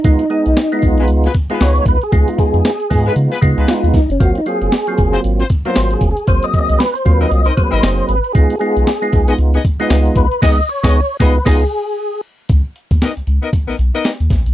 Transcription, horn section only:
X:1
M:4/4
L:1/16
Q:"Swing 16ths" 1/4=116
K:Db
V:1 name="Horn section"
z6 z [A,_CF_c] z [A,CFc] z [A,CFc]3 z2 | z6 z [A,_CF_c] z [A,CFc] z [A,CFc]3 z2 | z6 z [G,CFc] z [G,CFc] z [G,CFc]3 z2 | z6 z [CEBe] z [CEBe] z [CEBe]3 z2 |
z6 z [_CEAe] z [CEAe] z [CEAe]3 z2 | [_CEAe]2 z [CEAe]2 z [CEAe]2 [CEAe]2 z6 | z4 [_CEBe] z2 [CEBe] z [CEBe] z [CEBe]2 z3 |]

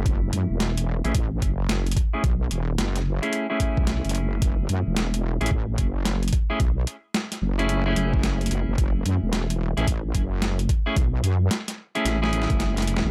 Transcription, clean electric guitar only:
X:1
M:4/4
L:1/16
Q:"Swing 16ths" 1/4=110
K:F#m
V:1 name="Clean electric guitar"
[A,CEG]6- [A,CEG] [A,CEG] z6 z [A,CEG] | z6 z [A,CEG]2 [A,CEG]6- [A,CEG]- | [A,CEG]6- [A,CEG] [A,CEG] z6 z [A,CEG] | z6 z [A,CEG]2 [A,CEG]6- [A,CEG]- |
[A,CEG]6- [A,CEG] [A,CEG] z6 z [A,CEG] | z6 z [A,CEG]2 [A,CEG]6- [A,CEG] |]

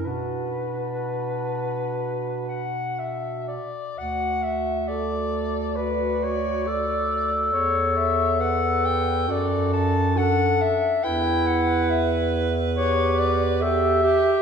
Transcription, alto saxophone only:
X:1
M:4/4
L:1/8
Q:1/4=68
K:Bm
V:1 name="Alto saxophone"
F6- F z | [K:D] F2 A2 d4 | c2 B2 A2 A z | B6 G G |]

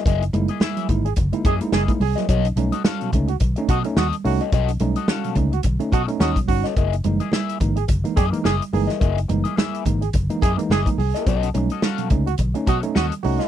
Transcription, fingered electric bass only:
X:1
M:4/4
L:1/16
Q:"Swing 16ths" 1/4=107
K:Gb
V:1 name="Fingered electric bass" clef=bass
G,,,2 G,,, z3 A,,,2 G,,, z G,, z G,,, z =C,, z | C,,2 C,, z3 D,,2 C,, z C, z E,, z =C,, z | C,,2 C,, z3 D,,2 C,, z C, z E,, z =G,,, z | G,,,2 G,,, z3 A,,,2 G,,, z G,, z G,,, z =G,,, z |
G,,,2 G,,, z3 A,,,2 G,,, z G,, z G,,, z =C,, z | C,,2 C,, z3 D,,2 C,, z C, z E,, z =C,, z |]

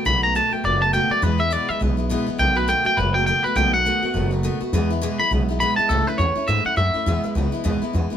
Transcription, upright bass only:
X:1
M:4/4
L:1/8
Q:"Swing" 1/4=206
K:E
V:1 name="Upright bass" clef=bass
B,,,3 z F,,,3 z | E,,3 z B,,,3 z | B,,,3 z F,,,3 z | B,,,3 z F,,,3 z |
E,,3 z B,,,3 z | C,, z E,, z G,, z F,, z | E,, z C,, z D,, z E,, z |]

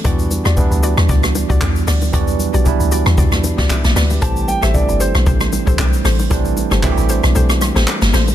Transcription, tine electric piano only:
X:1
M:4/4
L:1/16
Q:"Swing 16ths" 1/4=115
K:Em
V:1 name="Tine electric piano"
z16 | z12 e d B G- | G z12 z3 | z16 |]
V:2 name="Tine electric piano"
[E,G,B,DF]4 [E,G,B,DE]6 z6 | [E,F,G,B,DF]4 [E,G,B,DE]6 z6 | [E,G,A,CG]4 [E,G,A,CD]6 z6 | [E,G,A,CD]4 [E,G,A,CFG]6 z6 |]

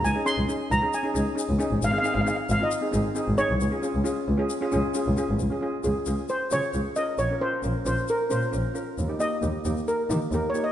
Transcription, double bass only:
X:1
M:4/4
L:1/16
Q:1/4=134
K:Db
V:1 name="Double bass" clef=bass
D,,2 z D,,3 D,,4 D,,3 D,,2 A,,, | A,,,2 z A,,,3 A,,,4 A,,,3 A,,,2 C,, | D,,2 z D,,3 D,,4 D,,3 D,,2 A,,, | D,,4 D,,2 D,,2 z2 D,2 D,,4 |
B,,,4 B,,,2 B,,,2 z2 B,,2 B,,,4 | E,,4 E,,2 E,,2 z2 E,2 E,,4 |]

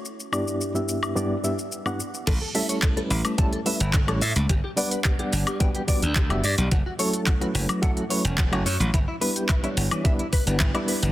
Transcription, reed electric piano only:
X:1
M:4/4
L:1/16
Q:1/4=108
K:Edor
V:1 name="Reed electric piano"
z2 [G,,B,DEGd]3 [G,,B,DEGe]3 [G,,B,DEGd] z [G,,B,DEGe] z2 [G,,B,DEGf] z2 | z2 [G,A,CEA]3 [G,A,CEB]3 [G,A,CEA] z [G,A,CEB] z2 [G,A,CEc] z2 | z2 [G,B,DBf]3 [G,B,Ddf]3 [G,B,DFB] z [G,B,DFd] z2 [G,B,DFe] z2 | z2 [F,A,CEA]3 [F,A,CEB]3 [F,A,CEA] z [F,A,CEB] z2 [F,A,CEc] z2 |
z2 [G,B,DEB]3 [G,B,DEc]3 [G,B,DEB] z2 [G,B,DEB]2 [G,B,DEB]3 |]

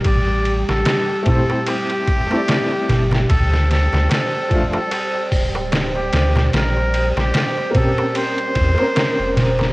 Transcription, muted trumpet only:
X:1
M:4/4
L:1/16
Q:"Swing 16ths" 1/4=74
K:Aphr
V:1 name="Muted trumpet"
d3 A3 A2 G6- G z | A2 A2 A3 A3 z3 G3 | B3 G3 A2 c6- c z |]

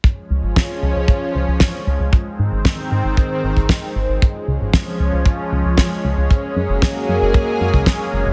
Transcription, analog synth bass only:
X:1
M:4/4
L:1/16
Q:1/4=115
K:Db
V:1 name="Analog synth bass" clef=bass
z2 D,, A,,, z2 D,, D,, z2 D,, D,, z2 D,, D,, | z2 A,, A,,, z2 A,, A,,, z2 A,,, A,,, z2 A,,, A,,, | z2 D,, A,,, z2 D,, D,, z2 D,, D,, z2 D,, D,, | z2 G,, G,,, z2 G,, G,,, z2 G,, D,, z2 G,,, G,,, |]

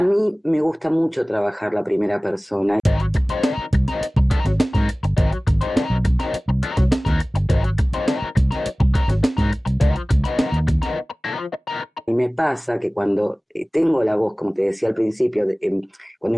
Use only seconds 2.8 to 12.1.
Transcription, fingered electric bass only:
X:1
M:4/4
L:1/16
Q:1/4=104
K:Abmix
V:1 name="Fingered electric bass" clef=bass
A,,,2 z4 C,, z2 C,, z A,,, z A,, z =G,,, | A,,, z A,,, z2 _C,,2 z2 =C,, z C,, z E,, z =G,,, | A,,,2 z4 C,, z2 C,, z A,,, z A,, z C,, | D,, z D,, z2 E,,2 z8 z |]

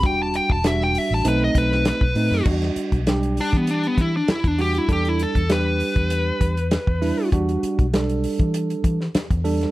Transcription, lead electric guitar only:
X:1
M:4/4
L:1/16
Q:1/4=99
K:Em
V:1 name="Lead electric guitar"
g a g a e g e a B ^d B2 B4 | z6 D B, D B, E D E D G E | G E A2 B12 | z16 |]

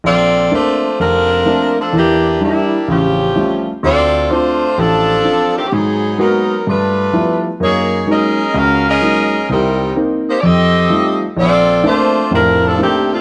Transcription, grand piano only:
X:1
M:4/4
L:1/8
Q:"Swing" 1/4=127
K:Bb
V:1 name="Grand piano"
B,,,2 [A,B,CD] z F,,,2 [A,B,CD] z | [=E,,=E,]2 [G,D=E] z [A,,,^C,]2 [G,A,^C^E] z | D,,2 [CDF] z A,,,2 [CDF] z | _A,,2 [_A,B,_C_G] z =G,,2 [F,G,=A,=B,=E] z |
[_G,,B,]2 [_G,_A,B,E] z [_D,,_D,]2 [G,A,B,E] z | [C,,C,]2 [B,CE] z F,,2 [G,A,EF] z | B,,,2 [A,B,CD] z [F,,,A,,]2 [A,B,CD] z |]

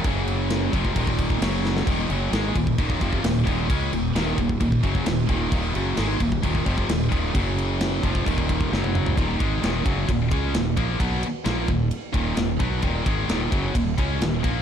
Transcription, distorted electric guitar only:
X:1
M:4/4
L:1/8
Q:1/4=131
K:Ebm
V:1 name="Distorted electric guitar" clef=bass
[G,,D,G,]3 [F,,=C,F,] [E,,B,,E,]2 [G,,D,G,]2 | [E,,B,,E,] [G,,D,G,] [A,,E,A,] [E,,B,,] [E,,B,,E,] [F,,=C,F,] [E,,B,,] [E,,B,,E,] | [D,A,D] [E,,B,,] [E,,B,,E,] [E,,B,,] [E,,B,,] [G,,D,G,] [E,,B,,] [E,,B,,E,] | [E,,B,,E,] [G,,D,G,] [A,,E,A,] [E,,B,,] [E,,B,,E,] [F,,=C,F,] [E,,B,,] [E,,B,,E,] |
[G,,D,G,]3 [F,,=C,F,] [E,,B,,E,]2 [G,,D,G,]2 | [E,,B,,E,] [A,,E,A,] [E,,B,,E,] [G,,D,G,] [E,,B,,] [D,A,D] [E,,B,,] [B,,F,B,] | [C,G,C] z [B,,F,B,] [E,,B,,] z [E,,B,,E,] [E,,B,,] [C,G,C] | [E,,B,,E,] [A,,E,A,] [E,,B,,E,] [G,,D,G,] [E,,B,,] [D,A,D] [E,,B,,] [B,,F,B,] |]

